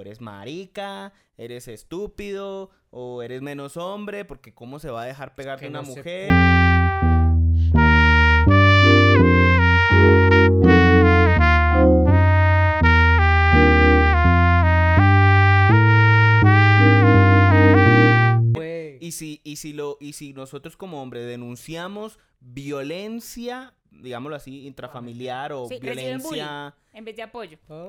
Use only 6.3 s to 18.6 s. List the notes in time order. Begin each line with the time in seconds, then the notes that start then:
Already playing: G4
6.30 F2
6.89 E2
7.02 E2
7.74 D#2 A#4
8.47 G2 D5
8.81 C4 D4 F4 G4 A#4
9.16 F2 B4
9.23 C5
9.59 A#4
9.90 F#2 G#3 C#4 E4 F#4 G#4
10.00 A#4
10.31 A#4
10.62 F2 F3 F#3 C4 D#4 A4
10.67 F#4
11.03 F4
11.27 D#4
11.36 D#2 F4
11.71 F#3 C4 D#4 F4 C5
12.06 F#2 D4
12.11 D#4
12.67 E2
12.80 E2 A#4
13.18 G4
13.51 D#2 G3 C4 D4 F4 A#4
14.14 F4
14.25 F2
14.63 D#4
14.97 G2 G4
15.69 A2 A#4
16.42 G#2 G4
16.76 G3 C4 D4 D#4 A#4
17.03 F4
17.14 G2
17.48 G3 C4 D4 D#4 A#4
17.75 G4
17.86 A#2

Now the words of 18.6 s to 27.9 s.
puede. Y si, y si lo, y si nosotros como hombre denunciamos violencia, digámoslo así, intrafamiliar o Sí, violencia en vez de apoyo, Oh.